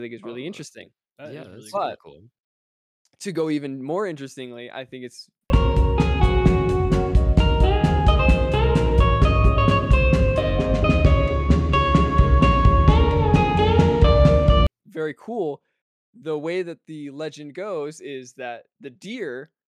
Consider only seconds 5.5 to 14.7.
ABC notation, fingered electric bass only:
X:1
M:4/4
L:1/16
Q:1/4=131
K:Db
V:1 name="Fingered electric bass" clef=bass
G,,,2 D,,3 z B,,, B,,,2 z G,,, F,,, G,,, z A,,, =G,,, | G,,,4 E,,2 D,,2 z2 C,,2 B,,,2 =A,,,2 | A,,,2 A,,3 z D,, D,, A,,,2 z G,,, z A,,, E,, =D,, | D,,4 E,,2 D,,2 z2 C,,2 B,,,2 E,,2 |
=D,,2 F,,,3 z F,, F,,2 z D,, C,, D,, z F,, _F,, |]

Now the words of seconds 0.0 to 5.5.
think is really Oh, interesting. That yeah, is really that's But- cool. To go even more interestingly, I think it's